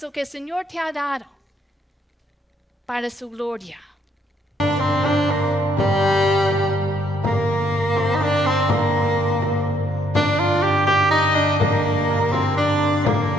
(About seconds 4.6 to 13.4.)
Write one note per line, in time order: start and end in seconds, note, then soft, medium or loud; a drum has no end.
4.60 7.22 G2 medium
4.60 7.21 D3 medium
4.60 5.28 A#3 medium
4.60 4.77 C4 medium
4.60 4.82 D4 medium
4.60 5.03 D4 medium
4.60 4.80 D5 medium
4.78 7.95 C4 medium
4.78 5.06 C4 medium
4.78 5.30 C5 medium
5.03 8.20 D4 medium
5.03 5.33 D4 medium
5.03 frame drum medium
5.28 7.23 A#3 medium
5.28 5.55 A#3 medium
5.28 5.53 A#4 medium
5.77 10.53 G3 medium
5.77 6.72 G3 loud
5.77 6.71 G4 medium
5.77 frame drum medium
6.27 frame drum soft
6.51 frame drum medium
7.00 frame drum soft
7.23 13.04 G2 medium
7.23 13.05 D3 medium
7.23 8.68 A#3 medium
7.23 8.17 A#3 medium
7.23 7.97 A#4 medium
7.23 frame drum medium
7.49 frame drum soft
7.95 8.45 C4 medium
7.95 8.22 C5 medium
7.95 frame drum medium
8.16 8.25 D#4 medium
8.20 10.15 D4 medium
8.20 8.48 D4 loud
8.20 8.44 D5 medium
8.20 frame drum soft
8.45 8.61 C4 medium
8.45 8.72 C4 medium
8.45 8.67 C5 medium
8.61 12.34 C4 soft
8.68 11.61 A#3 medium
8.68 9.67 A#3 medium
8.68 9.62 A#4 medium
8.68 frame drum medium
8.94 frame drum soft
9.42 frame drum medium
9.67 frame drum soft
10.14 11.19 D4 medium
10.14 10.41 D4 medium
10.14 10.65 D5 medium
10.14 frame drum medium
10.40 10.64 F4 medium
10.40 frame drum soft
10.62 10.86 G4 loud
10.62 10.88 G4 medium
10.62 11.11 G5 medium
10.87 11.10 G4 loud
10.87 10.95 G4 medium
10.87 frame drum medium
10.95 11.00 G4 medium
11.01 13.39 G4 medium
11.11 11.37 D#4 loud
11.11 11.43 D#4 medium
11.11 11.57 D#5 medium
11.11 frame drum soft
11.35 11.59 D4 medium
11.35 12.58 D4 medium
11.59 12.34 A#3 medium
11.59 12.09 A#3 medium
11.59 12.60 A#4 medium
11.59 frame drum medium
11.86 frame drum soft
12.09 13.06 A#3 medium
12.33 12.57 C4 medium
12.33 12.83 C4 medium
12.33 frame drum medium
12.57 13.07 D4 medium
12.57 13.39 D4 medium
12.57 13.08 D5 medium
12.83 13.39 C4 medium
13.06 13.39 G2 medium
13.06 13.39 D3 medium
13.06 13.39 A#3 medium
13.06 13.39 A#4 medium
13.06 frame drum medium
13.30 frame drum soft